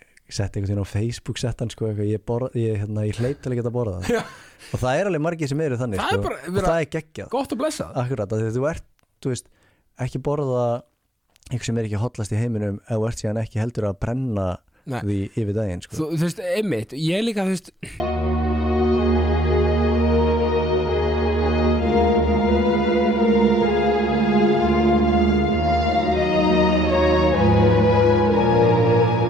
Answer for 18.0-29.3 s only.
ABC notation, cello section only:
X:1
M:4/4
L:1/8
Q:1/4=64
K:Ebm
V:1 name="Cello section" clef=bass
E,,2 E,,2 E,,2 E,,2 | =D,,2 D,,2 D,,2 D,,2 | E,,2 E,,2 A,,2 B,,2 |]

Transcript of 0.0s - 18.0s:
sett einhvern veginn á Facebook sett hann sko, ég, borð, ég, hérna, ég hleyp til að geta borða það Já. og það er alveg margir sem eru þannig Það er sko, bara- og það er geggjað gott og blessað Akkurat, að þú ert, þú veist, ekki borða eitthvað sem er ekki hotlast í heiminum þú ert síðan ekki heldur að brenna. Því yfir daginn, sko. þú, þú veist, einmitt, ég líka þú veist